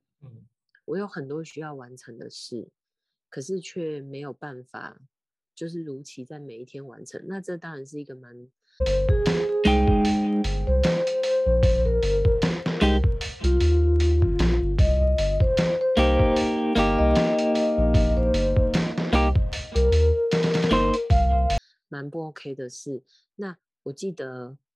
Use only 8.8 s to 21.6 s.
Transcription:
8.80 9.02 C5 loud
8.86 9.06 G1 medium
8.86 open hi-hat medium
9.09 9.44 G#4 medium
9.09 kick loud
9.26 snare loud
9.26 open hi-hat medium
9.49 10.00 G#4 medium
9.65 9.85 C2 medium
9.65 10.40 G#3 medium
9.65 10.41 D#4 medium
9.65 10.41 G5 medium
9.65 open hi-hat medium
9.88 kick medium
10.05 open hi-hat medium
10.44 10.64 G1 medium
10.44 open hi-hat medium
10.67 10.82 C2 medium
10.67 11.18 C5 medium
10.83 snare loud
10.83 open hi-hat medium
11.07 closed hi-hat soft
11.23 11.79 C5 loud
11.23 open hi-hat medium
11.46 11.99 A#1 medium
11.63 kick loud
11.63 open hi-hat medium
11.85 12.36 A#4 medium
12.02 12.22 G1 loud
12.02 open hi-hat medium
12.25 kick loud
12.42 snare loud
12.42 open hi-hat medium
12.66 snare medium
12.81 13.01 C2 medium
12.81 12.96 G#3 medium
12.81 12.96 D#4 medium
12.81 12.97 G4 loud
12.81 open hi-hat medium
13.04 kick medium
13.21 open hi-hat medium
13.43 13.58 C2 loud
13.43 14.65 F4 medium
13.43 closed hi-hat soft
13.60 14.24 D#2 medium
13.60 open hi-hat medium
14.00 open hi-hat medium
14.22 14.37 G1 medium
14.22 kick medium
14.39 14.59 A#1 loud
14.39 snare loud
14.39 open hi-hat medium
14.62 14.76 G1 loud
14.79 15.14 C2 loud
14.79 15.34 D#5 medium
14.79 kick loud
14.79 open hi-hat medium
15.18 15.38 G1 medium
15.18 open hi-hat medium
15.40 15.76 C5 medium
15.40 kick loud
15.57 snare loud
15.57 open hi-hat medium
15.81 16.32 C5 medium
15.97 16.17 C2 medium
15.97 16.72 A#3 medium
15.97 16.72 D#4 medium
15.97 16.73 G4 medium
15.97 open hi-hat medium
16.19 kick medium
16.36 open hi-hat medium
16.75 16.96 G1 medium
16.75 19.08 A#3 medium
16.75 19.09 D#4 medium
16.75 19.10 G4 medium
16.75 open hi-hat medium
16.98 17.13 C2 medium
16.98 17.50 D#5 loud
17.15 snare loud
17.15 open hi-hat medium
17.38 closed hi-hat soft
17.55 18.10 D#5 loud
17.55 open hi-hat medium
17.77 18.30 A#1 medium
17.94 kick loud
17.94 open hi-hat medium
18.17 18.68 C5 medium
18.33 18.53 G1 loud
18.33 open hi-hat medium
18.56 kick loud
18.74 snare loud
18.74 open hi-hat medium
18.98 snare medium
19.12 19.32 C2 medium
19.12 19.27 A#3 medium
19.12 19.28 D#4 medium
19.12 19.28 G4 medium
19.12 open hi-hat medium
19.36 kick loud
19.53 open hi-hat medium
19.75 19.90 C2 medium
19.75 20.97 A#4 medium
19.75 closed hi-hat soft
19.91 20.11 D#2 medium
19.91 open hi-hat medium
20.32 snare medium
20.32 open hi-hat medium
20.43 snare medium
20.43 open hi-hat medium
20.54 snare medium
20.54 open hi-hat medium
20.63 snare medium
20.63 open hi-hat medium
20.71 20.90 G1 medium
20.71 20.94 A#3 medium
20.71 20.94 D#4 medium
20.71 20.95 C5 medium
20.71 open hi-hat medium
20.94 closed hi-hat soft
21.10 21.46 C2 loud
21.10 21.58 F5 loud
21.10 kick loud
21.10 open hi-hat medium
21.49 21.58 G1 loud
21.49 open hi-hat medium

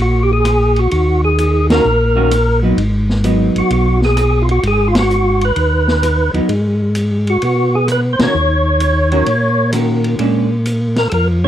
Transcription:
0.00 0.87 A#1 medium
0.00 0.23 F#4 medium
0.23 0.32 G4 medium
0.33 0.80 G#4 medium
0.45 cross-stick medium
0.45 hi-hat pedal soft
0.45 ride medium
0.76 0.91 F#4 medium
0.76 ride soft
0.91 1.81 D#2 medium
0.91 1.21 F#4 medium
0.91 ride medium
1.25 1.67 G#4 medium
1.38 hi-hat pedal medium
1.38 ride medium
1.70 1.84 D#3 medium
1.70 1.84 A#3 medium
1.70 1.84 C#4 medium
1.70 1.84 F#4 medium
1.70 2.60 A#4 loud
1.70 snare medium
1.70 ride medium
1.84 2.73 A#1 medium
2.16 2.29 D#3 medium
2.16 2.30 A#3 medium
2.16 2.30 C#4 medium
2.16 2.30 F#4 medium
2.31 cross-stick medium
2.31 hi-hat pedal medium
2.31 ride medium
2.63 2.76 F#3 medium
2.63 2.77 B3 medium
2.63 2.77 D#4 medium
2.77 3.51 G#1 medium
2.77 ride medium
3.10 snare soft
3.24 3.96 F#3 medium
3.24 3.96 B3 medium
3.24 3.96 D#4 medium
3.24 hi-hat pedal medium
3.24 ride medium
3.55 3.63 G#1 soft
3.55 3.72 F#4 medium
3.55 ride soft
3.70 4.59 B1 medium
3.70 4.01 F#4 medium
3.70 ride medium
4.02 4.43 G#4 medium
4.02 snare soft
4.17 cross-stick medium
4.17 hi-hat pedal medium
4.17 ride medium
4.42 4.49 F4 medium
4.49 4.64 F#4 medium
4.49 ride soft
4.63 5.52 G#1 medium
4.63 4.88 G#4 medium
4.63 ride medium
4.88 4.96 F4 medium
4.95 snare medium
4.95 ride medium
4.99 5.45 F#4 loud
5.10 hi-hat pedal medium
5.41 6.32 B4 medium
5.41 ride soft
5.56 6.30 D#2 medium
5.56 ride medium
5.88 snare soft
6.03 cross-stick medium
6.03 hi-hat pedal medium
6.03 ride medium
6.33 6.41 D#2 soft
6.33 6.47 F#3 medium
6.33 6.47 B3 medium
6.33 6.48 D#4 medium
6.33 ride soft
6.49 7.37 G#2 medium
6.49 ride soft
6.95 hi-hat pedal medium
6.95 ride medium
7.27 7.43 F#4 medium
7.27 ride soft
7.42 8.16 B2 medium
7.42 7.75 F#4 medium
7.42 ride medium
7.75 7.88 G#4 medium
7.88 cross-stick medium
7.88 hi-hat pedal medium
7.88 ride medium
7.92 8.01 B4 medium
8.13 8.21 C5 medium
8.19 8.27 B2 soft
8.19 8.33 D#3 medium
8.19 8.33 C#4 medium
8.19 8.33 F#4 medium
8.19 8.34 A#4 medium
8.19 snare medium
8.19 ride medium
8.23 9.71 C#5 loud
8.35 9.23 D#2 medium
8.80 hi-hat pedal soft
8.80 ride medium
9.12 9.25 D#3 medium
9.12 9.25 C#4 medium
9.12 9.25 F#4 medium
9.12 9.26 A#4 medium
9.12 ride soft
9.26 10.15 A#2 medium
9.26 ride medium
9.72 10.19 D#3 medium
9.72 10.19 C#4 medium
9.72 10.20 F#4 medium
9.72 10.20 A#4 medium
9.72 cross-stick medium
9.72 hi-hat pedal medium
9.72 ride medium
10.04 ride soft
10.19 11.08 A#2 medium
10.19 10.47 G#3 medium
10.19 10.48 C#4 medium
10.19 10.48 D4 medium
10.19 ride medium
10.65 hi-hat pedal medium
10.65 ride medium
10.96 11.08 A#4 medium
10.96 snare medium
10.96 ride soft
11.10 11.48 F2 medium
11.10 11.13 A4 medium
11.10 ride medium
11.14 11.28 A#4 medium
11.44 11.48 G#3 medium
11.44 11.48 C#4 medium
11.44 11.48 C#5 loud

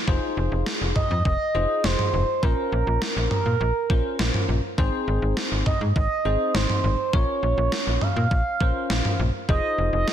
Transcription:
0.08 0.19 F1 loud
0.08 1.01 D#4 medium
0.08 1.01 F4 medium
0.08 1.01 G#4 medium
0.08 1.01 C5 medium
0.08 kick loud
0.37 0.49 F1 loud
0.52 0.63 F1 loud
0.66 snare loud
0.81 0.93 F1 loud
0.96 1.23 D#5 loud
0.96 kick medium
0.96 mid tom medium
1.11 1.22 F2 loud
1.25 1.37 F1 loud
1.25 1.86 D#5 loud
1.25 kick medium
1.55 1.66 F1 loud
1.55 2.25 D#4 medium
1.55 2.25 F4 medium
1.55 2.25 G#4 medium
1.55 2.25 C5 medium
1.84 1.96 F1 loud
1.84 2.45 C5 loud
1.84 snare loud
1.99 mid tom medium
2.13 2.25 F1 loud
2.43 2.54 A#1 loud
2.43 3.36 C#4 medium
2.43 3.36 F4 medium
2.43 3.31 A#4 loud
2.43 3.36 A#4 medium
2.43 3.36 C5 medium
2.43 kick loud
2.72 2.84 A#1 loud
2.87 2.99 A#1 medium
3.02 snare loud
3.16 3.28 A#1 loud
3.31 4.45 A#4 medium
3.31 mid tom medium
3.46 3.57 A#2 medium
3.61 3.72 A#1 loud
3.90 4.01 A#1 medium
3.90 4.60 C#4 medium
3.90 4.60 F4 medium
3.90 4.60 A#4 medium
3.90 4.60 C5 medium
3.90 kick medium
4.19 4.31 A#1 loud
4.19 snare loud
4.34 mid tom medium
4.49 4.60 A#1 loud
4.78 4.90 G#1 loud
4.78 5.71 C4 medium
4.78 5.71 D#4 medium
4.78 5.71 G#4 medium
4.78 5.71 C5 loud
4.78 kick loud
5.08 5.19 G#1 loud
5.22 5.34 G#1 medium
5.37 snare loud
5.52 5.63 G#1 loud
5.66 5.80 D#5 medium
5.66 kick medium
5.66 mid tom medium
5.81 5.93 G#2 medium
5.96 6.07 G#1 loud
5.96 6.56 D#5 medium
5.96 kick medium
6.25 6.37 G#1 medium
6.25 6.95 C4 medium
6.25 6.95 D#4 medium
6.25 6.95 G#4 medium
6.25 6.95 C5 medium
6.54 6.66 G#1 loud
6.54 7.15 C5 medium
6.54 snare loud
6.70 mid tom medium
6.84 6.96 G#1 loud
7.13 7.25 A#1 loud
7.13 8.07 C#4 medium
7.13 8.07 F4 medium
7.13 8.07 A#4 medium
7.13 8.07 C#5 medium
7.13 8.03 C#5 loud
7.13 kick loud
7.43 7.54 A#1 medium
7.58 7.69 A#1 loud
7.72 snare loud
7.87 7.99 A#1 medium
8.01 9.19 F5 loud
8.01 mid tom medium
8.16 8.28 A#2 loud
8.31 8.43 A#1 loud
8.31 kick medium
8.60 8.72 A#1 loud
8.60 9.30 C#4 medium
8.60 9.30 F4 medium
8.60 9.30 A#4 medium
8.60 9.30 C5 medium
8.60 kick medium
8.90 9.01 A#1 loud
8.90 snare loud
9.05 mid tom medium
9.19 9.31 A#1 loud
9.49 9.60 F1 loud
9.49 10.13 D#4 medium
9.49 10.13 F4 medium
9.49 10.13 G#4 medium
9.49 10.13 C5 medium
9.49 9.90 D#5 loud
9.49 kick loud
9.78 9.90 F1 loud
9.93 10.04 F1 medium
9.93 10.13 D#5 loud
10.08 snare loud

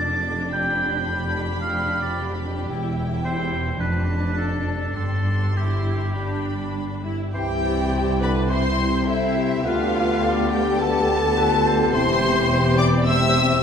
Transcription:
0.00 2.67 F1 soft
0.00 2.67 F2 medium
0.00 2.67 D4 medium
0.00 0.48 A4 soft
0.00 0.51 A5 medium
0.00 0.48 D6 soft
0.52 3.77 G4 medium
0.52 1.33 G5 medium
0.52 2.67 B5 medium
1.61 2.00 F5 medium
2.02 2.29 D5 medium
2.70 3.78 E1 medium
2.70 3.78 E2 medium
2.70 3.77 E4 medium
2.70 3.76 G5 soft
3.25 3.77 C5 medium
3.80 4.94 F1 soft
3.80 4.95 F2 medium
3.80 5.46 D4 soft
3.80 4.94 D4 soft
3.80 4.36 B4 medium
3.80 4.93 A5 soft
4.37 4.96 A4 medium
4.96 7.08 G1 soft
4.96 7.09 G2 soft
4.96 7.09 G4 soft
4.96 5.58 A4 medium
4.96 6.11 C6 soft
5.56 6.12 E4 soft
5.56 6.75 G4 soft
6.16 7.05 D4 soft
6.16 7.09 B5 soft
7.05 7.34 E4 soft
7.34 9.62 C2 soft
7.34 9.62 C2 medium
7.34 7.88 E3 soft
7.34 9.62 C4 soft
7.34 8.46 C4 soft
7.34 9.62 E4 soft
7.34 8.46 E4 medium
7.34 7.95 G4 soft
7.34 8.18 G4 medium
7.34 7.48 C5 soft
7.34 8.24 G5 medium
7.34 8.18 G5 medium
7.65 8.52 D5 soft
7.93 8.23 C3 medium
7.93 8.49 E4 soft
8.21 8.50 D3 soft
8.21 8.50 B4 medium
8.21 8.30 B5 medium
8.21 8.51 B5 medium
8.50 8.63 E3 soft
8.50 9.07 C4 soft
8.50 9.07 E4 soft
8.50 9.09 E4 soft
8.50 9.07 C5 soft
8.50 9.08 C5 medium
8.50 9.10 C6 soft
8.50 9.07 C6 medium
8.79 9.66 C3 soft
9.08 9.65 C4 soft
9.08 9.65 E4 soft
9.08 9.65 E4 medium
9.08 9.39 A4 soft
9.08 9.64 C5 soft
9.08 9.67 E5 medium
9.08 9.65 E5 medium
9.38 9.68 G4 soft
9.65 11.90 D2 medium
9.65 11.94 D3 soft
9.65 11.90 B3 medium
9.65 11.94 B3 medium
9.65 10.50 F4 medium
9.65 10.25 F4 medium
9.65 13.62 G4 medium
9.65 11.90 G4 medium
9.65 10.25 B4 soft
9.65 10.51 F5 medium
9.65 10.52 F5 medium
10.23 10.52 A4 soft
10.23 10.78 D5 medium
10.50 11.39 G4 medium
10.50 10.81 G4 medium
10.50 10.82 G5 medium
10.50 10.80 G5 medium
10.79 11.95 A4 medium
10.79 11.39 D5 soft
10.79 11.71 A5 medium
10.79 11.94 A5 medium
11.37 11.94 F4 soft
11.37 11.68 B4 medium
11.67 13.62 C5 medium
11.92 13.62 E1 medium
11.92 13.62 E2 medium
11.92 13.08 E3 medium
11.92 13.62 C4 medium
11.92 13.05 C4 medium
11.92 12.22 E4 medium
11.92 13.05 G4 medium
11.92 12.77 C5 medium
11.92 12.79 C6 medium
11.92 12.77 C6 medium
12.23 12.50 G4 medium
12.51 13.62 G4 medium
12.78 13.07 D5 medium
12.78 13.05 D6 medium
12.78 12.86 D6 medium
13.06 13.35 C3 medium
13.06 13.62 C4 medium
13.06 13.62 G4 medium
13.06 13.62 E5 medium
13.06 13.62 E6 medium
13.36 13.62 C3 medium

